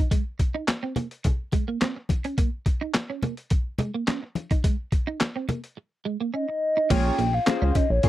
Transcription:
0.11 clean electric guitar G#3, kick, closed hi-hat
0.39 muted clean electric guitar stroke, kick, closed hi-hat, muted conga
0.54 clean electric guitar D#4
0.68 muted clean electric guitar stroke, snare, clap, closed hi-hat, high conga
0.83 clean electric guitar C4
0.96 clean electric guitar A#3, closed hi-hat, muted conga, low conga
1.11 closed hi-hat
1.24 muted clean electric guitar stroke, kick, closed hi-hat, low conga
1.52 clean electric guitar G#3, kick, closed hi-hat, muted conga
1.68 clean electric guitar A#3
1.81 clean electric guitar C4, snare, clap, closed hi-hat, high conga
1.96 muted clean electric guitar stroke
2.09 kick, closed hi-hat, high conga
2.24 clean electric guitar C#4, closed hi-hat
2.38 clean electric guitar A#3, kick, closed hi-hat
2.66 muted clean electric guitar stroke, kick, closed hi-hat, muted conga
2.81 clean electric guitar D#4
2.94 muted clean electric guitar stroke, snare, clap, closed hi-hat, high conga
3.10 clean electric guitar C#4
3.23 clean electric guitar A#3, closed hi-hat, muted conga, low conga
3.37 closed hi-hat
3.50 muted clean electric guitar stroke, kick, closed hi-hat
3.78 clean electric guitar G#3, closed hi-hat, muted conga, low conga
3.94 clean electric guitar A#3
4.07 clean electric guitar C#4, snare, clap, closed hi-hat, high conga
4.23 muted clean electric guitar stroke
4.35 closed hi-hat, high conga
4.51 clean electric guitar D#4, kick, closed hi-hat
4.64 clean electric guitar G#3, kick, closed hi-hat
4.92 muted clean electric guitar stroke, kick, closed hi-hat, muted conga
5.07 clean electric guitar D#4
5.20 muted clean electric guitar stroke, snare, clap, closed hi-hat, high conga
5.36 clean electric guitar C4
5.49 clean electric guitar A#3, closed hi-hat, muted conga, low conga
5.64 closed hi-hat
5.77 muted clean electric guitar stroke
6.05 clean electric guitar G#3
6.21 clean electric guitar A#3
6.34 clean electric guitar C#4, soft synth lead D#5
6.49 muted clean electric guitar stroke
6.77 clean electric guitar D#4
6.90 analog synth bass A#1, clean electric guitar G#3, analog polysynth A#3 C#4 F4 G#4 C#5, soft synth lead G5, kick, closed hi-hat, crash
7.18 analog synth bass A#1, clean electric guitar A#3, closed hi-hat
7.33 soft synth lead F5, muted clean electric guitar stroke
7.47 analog polysynth A#3 C#4 F4 G#4 C5, muted clean electric guitar stroke, snare, clap, closed hi-hat, high conga
7.62 analog synth bass C#2, clean electric guitar C#4
7.72 clean electric guitar C#4, soft synth lead D#5 F5, kick, closed hi-hat, muted conga
7.90 analog synth bass A#1, soft synth lead C#5
8.03 analog synth bass A#2, analog polysynth A#3 C#4 F4 G#4 C#5, muted clean electric guitar stroke, kick, closed hi-hat

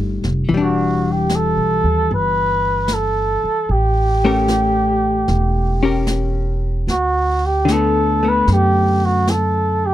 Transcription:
Already playing: upright bass G1, hollow-body jazz guitar G3 A3 D#4
0.23 upright bass F1, snare
0.49 upright bass E1, hollow-body jazz guitar E3, brush sweep
0.54 hollow-body jazz guitar G3 D4
0.60 muted trumpet F#4
1.11 muted trumpet G4
1.29 snare, hi-hat pedal
1.35 muted trumpet A4
1.57 upright bass B1
1.84 upright bass D#2
2.08 upright bass G1, brush sweep
2.14 muted trumpet B4
2.88 snare, hi-hat pedal
2.94 muted trumpet A4
3.44 muted upright bass stroke
3.68 upright bass A1, muted trumpet G4, brush sweep
4.25 hollow-body jazz guitar A3 C#4 G4 A#4
4.48 snare, hi-hat pedal
5.28 upright bass E1, brush sweep, snare
5.83 hollow-body jazz guitar C#4 G4 A#4
6.07 snare, hi-hat pedal
6.87 upright bass D2, muted trumpet F#4, brush sweep, snare
7.46 muted trumpet G4
7.65 hollow-body jazz guitar D3 A3, snare, hi-hat pedal
7.72 hollow-body jazz guitar B3, muted trumpet A4
8.23 hollow-body jazz guitar A3 B3
8.28 muted trumpet B4
8.47 upright bass F#2, brush sweep, snare
8.53 muted trumpet G4
9.05 muted trumpet F#4
9.27 muted trumpet A4, snare, hi-hat pedal
9.86 muted trumpet G4

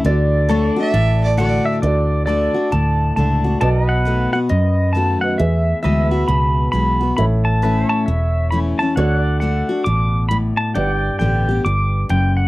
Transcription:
0.05 fingered electric bass D2, steel-string acoustic guitar D3, upright piano F#4 A4 D5, pedal steel guitar D5
0.49 steel-string acoustic guitar D3 A3 D4 F#4, pedal steel guitar A4 C#5
0.71 pedal steel guitar D5
0.76 steel-string acoustic guitar D4 F#4, fiddle E5
0.94 fingered electric bass A1, steel-string acoustic guitar A2
1.24 fiddle D5
1.38 steel-string acoustic guitar D3 A3 D4 F#4, fiddle D5, pedal steel guitar F#5
1.65 pedal steel guitar E5
1.82 fingered electric bass D2, steel-string acoustic guitar D3, upright piano F#4 A4 D5, pedal steel guitar D5
2.26 steel-string acoustic guitar D3 A3 D4 F#4, pedal steel guitar A4 D5
2.54 steel-string acoustic guitar D4 F#4
2.72 fingered electric bass D2, steel-string acoustic guitar A2, pedal steel guitar A5
3.16 fingered electric bass C#2, steel-string acoustic guitar D3 A3 D4 F#4, pedal steel guitar A5
3.44 steel-string acoustic guitar D4 F#4
3.61 fingered electric bass B1, steel-string acoustic guitar B2, upright piano F#4 B4 D#5, pedal steel guitar A4 D5 A5
3.83 pedal steel guitar B4 D#5
3.89 pedal steel guitar F#5
4.05 steel-string acoustic guitar D#3 A3 B3 F#4
4.33 steel-string acoustic guitar B3 F#4, pedal steel guitar F#5
4.49 steel-string acoustic guitar F#2, fingered electric bass F#2, pedal steel guitar D#5
4.93 steel-string acoustic guitar D#3 A3 B3, pedal steel guitar A5
4.97 steel-string acoustic guitar F#4
5.21 upright piano F#4 B4 D#5, pedal steel guitar F#5
5.38 steel-string acoustic guitar E2, fingered electric bass E2, upright piano G#4 B4 E5, pedal steel guitar E5
5.83 fingered electric bass D2, steel-string acoustic guitar E3 G#3 B3 F#4, pedal steel guitar B4 D#5 E5
6.05 pedal steel guitar E5
6.11 steel-string acoustic guitar B3 F#4
6.28 fingered electric bass C#2, steel-string acoustic guitar B2, pedal steel guitar B5
6.72 fingered electric bass B1, steel-string acoustic guitar E3 G#3 B3 F#4, pedal steel guitar B5
7.01 steel-string acoustic guitar B3 F#4
7.17 fingered electric bass A1, steel-string acoustic guitar A2, upright piano A4 C#5 E5, pedal steel guitar B5
7.45 pedal steel guitar A5
7.62 steel-string acoustic guitar E3 A3 C#4 E4, pedal steel guitar B4 E5
7.88 pedal steel guitar C#5 A5
8.06 fingered electric bass E1, steel-string acoustic guitar E2, pedal steel guitar E5
8.51 steel-string acoustic guitar E3 A3 C#4 E4, pedal steel guitar B5
8.79 steel-string acoustic guitar C#4 E4, pedal steel guitar A5
8.96 fingered electric bass D2, steel-string acoustic guitar D3, upright piano F#4 A4 D5, pedal steel guitar C#5 F#5
9.00 pedal steel guitar F#5
9.18 pedal steel guitar D5
9.40 steel-string acoustic guitar D3 A3 D4 F#4, pedal steel guitar F#5
9.69 steel-string acoustic guitar D4 F#4
9.84 fingered electric bass A1, steel-string acoustic guitar B2, pedal steel guitar D6
10.29 steel-string acoustic guitar A2, pedal steel guitar B5
10.57 pedal steel guitar A5
10.75 fingered electric bass G1, steel-string acoustic guitar G2, upright piano G4 B4 D5, pedal steel guitar D5 F#5 G5
10.96 pedal steel guitar G5
11.19 fingered electric bass A1, steel-string acoustic guitar D3 G3 B3 G4, pedal steel guitar G5
11.49 steel-string acoustic guitar B3 G4
11.65 fingered electric bass G1, steel-string acoustic guitar G2, pedal steel guitar D6
12.09 fingered electric bass F#1, steel-string acoustic guitar F#2, pedal steel guitar G5
12.37 pedal steel guitar F#5

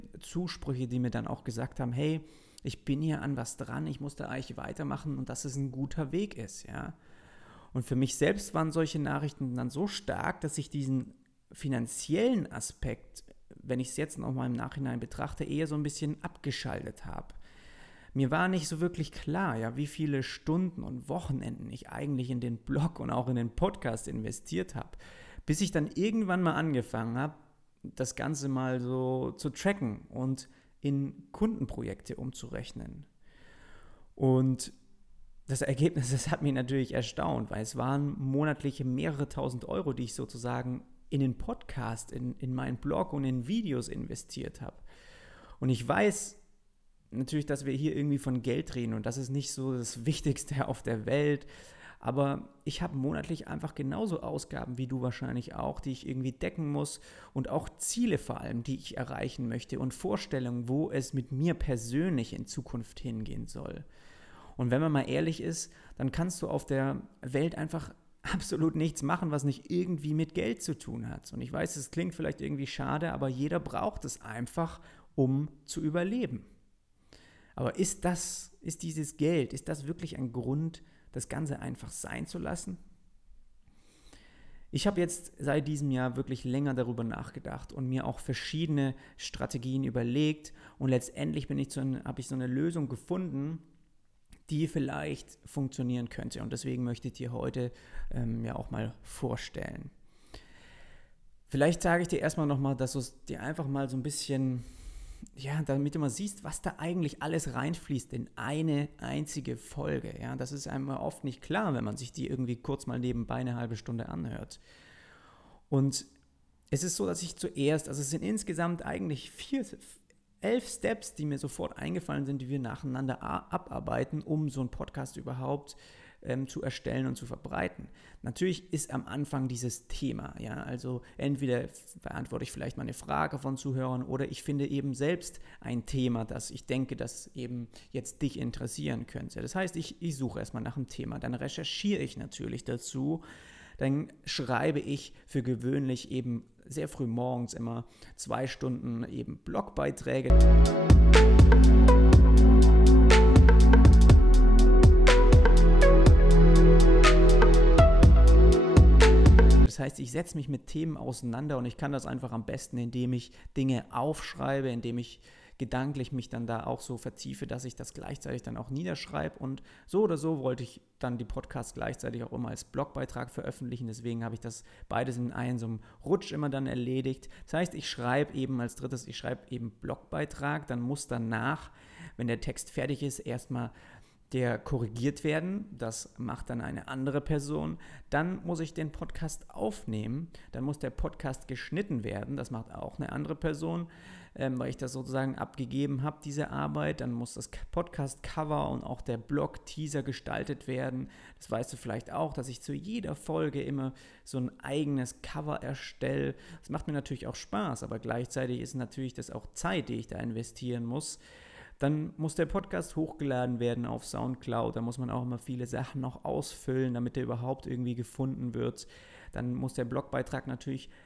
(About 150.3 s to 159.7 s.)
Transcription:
Already playing: 808-style bass A1, ambient pad A3 C4 F#4
150.41 closed hi-hat
150.65 closed hi-hat
150.90 808-style bass A1, kick, closed hi-hat
151.14 synth pluck A4, clap, closed hi-hat
151.39 808-style bass A1, kick, closed hi-hat
151.52 cross-stick
151.64 closed hi-hat
151.88 synth pluck B4, closed hi-hat
152.13 808-style bass A1, kick, closed hi-hat
152.37 closed hi-hat
152.62 closed hi-hat
152.87 closed hi-hat
153.11 synth pluck A4, clap, closed hi-hat
153.36 808-style bass A1, kick, closed hi-hat
153.49 cross-stick
153.60 closed hi-hat
153.73 cross-stick
153.85 808-style bass A1, kick, closed hi-hat
153.93 closed hi-hat
154.01 closed hi-hat
154.09 808-style bass E1, ambient pad E3 E4 G#4 B4, kick, closed hi-hat
154.34 closed hi-hat
154.59 closed hi-hat
154.83 808-style bass E1, kick, closed hi-hat
155.08 synth pluck B4, clap, closed hi-hat
155.32 808-style bass E1, kick, closed hi-hat
155.45 cross-stick
155.57 closed hi-hat
155.81 synth pluck C#5, closed hi-hat
156.06 808-style bass E1, kick, closed hi-hat
156.31 closed hi-hat
156.56 closed hi-hat
156.80 closed hi-hat
157.04 synth pluck D#5, clap, closed hi-hat
157.29 closed hi-hat
157.42 cross-stick
157.54 closed hi-hat
157.78 808-style bass E1, synth pluck E5, kick, closed hi-hat
158.03 808-style bass A1, ambient pad A3 C4, kick, closed hi-hat
158.28 closed hi-hat
158.52 closed hi-hat
158.77 808-style bass A1, kick, closed hi-hat
159.01 synth pluck A4, clap, closed hi-hat
159.26 808-style bass A1, kick, closed hi-hat
159.39 cross-stick
159.50 closed hi-hat

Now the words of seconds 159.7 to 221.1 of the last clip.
Das heißt, ich setze mich mit Themen auseinander und ich kann das einfach am besten, indem ich Dinge aufschreibe, indem ich gedanklich mich dann da auch so vertiefe, dass ich das gleichzeitig dann auch niederschreibe. Und so oder so wollte ich dann die Podcasts gleichzeitig auch immer als Blogbeitrag veröffentlichen. Deswegen habe ich das beides in einem so einem Rutsch immer dann erledigt. Das heißt, ich schreibe eben als drittes, ich schreibe eben Blogbeitrag, dann muss danach, wenn der Text fertig ist, erstmal der korrigiert werden. Das macht dann eine andere Person. Dann muss ich den Podcast aufnehmen. Dann muss der Podcast geschnitten werden. Das macht auch eine andere Person, ähm, weil ich das sozusagen abgegeben habe, diese Arbeit. Dann muss das Podcast-Cover und auch der Blog-Teaser gestaltet werden. Das weißt du vielleicht auch, dass ich zu jeder Folge immer so ein eigenes Cover erstelle. Das macht mir natürlich auch Spaß, aber gleichzeitig ist natürlich das auch Zeit, die ich da investieren muss. Dann muss der Podcast hochgeladen werden auf SoundCloud. Da muss man auch immer viele Sachen noch ausfüllen, damit der überhaupt irgendwie gefunden wird. Dann muss der Blogbeitrag natürlich